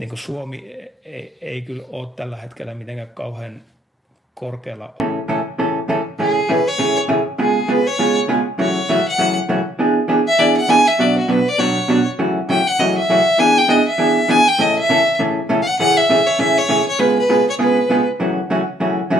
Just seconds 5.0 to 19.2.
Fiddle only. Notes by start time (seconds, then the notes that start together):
6.20 G#4
6.50 B4
6.68 C#5
7.40 G#4
7.71 B4
7.87 C#5
8.60 C#5
8.90 E5
9.08 F#5
10.27 E5
10.39 D5
10.57 F#5
10.70 G#5
10.87 E5
11.01 D5
11.18 F#4
11.30 B4
11.48 D5
11.59 C#5
12.50 G5
12.67 F#5
12.80 D#5
12.97 E5
13.40 G#5
13.58 G5
13.70 D#5
13.88 E5
14.30 G#5
14.48 G5
14.61 D#5
14.78 E5
15.62 F5
15.67 F#5
15.79 F#5
15.97 E5
16.27 C#5
16.36 C#5 E5
16.58 C#5
16.88 C#5
16.99 B4
17.19 B4
17.50 C#5
17.61 B4